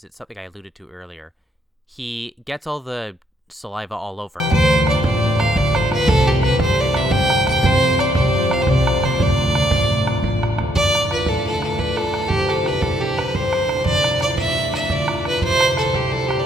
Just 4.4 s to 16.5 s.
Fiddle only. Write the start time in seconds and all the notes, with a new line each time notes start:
4.52 C5
4.88 D5
5.05 D5
5.40 F5
5.57 D5
5.76 C5
5.93 B4
6.08 A4
6.27 G4
6.43 B4
6.61 C5
6.80 D5
6.97 E5
7.12 G5
7.49 G5
7.65 C5
8.00 D5
8.16 D5
8.53 F5
8.62 C5
8.69 D5
9.05 C5
9.23 D5
10.75 D5
11.12 B4
11.29 A4
11.47 A4
11.63 A4
11.79 B4
11.97 A4
12.29 G4
12.49 A4
12.68 B4
12.82 A4
13.01 G4
13.18 B4
13.35 C5
13.86 D5
14.22 D5
14.39 E5
14.74 E5
14.92 D5
15.27 B4
15.44 C5
15.78 A4
15.95 G4
16.12 A4
16.28 G4
16.39 D5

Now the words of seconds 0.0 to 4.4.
it's something I alluded to earlier. He gets all the saliva all over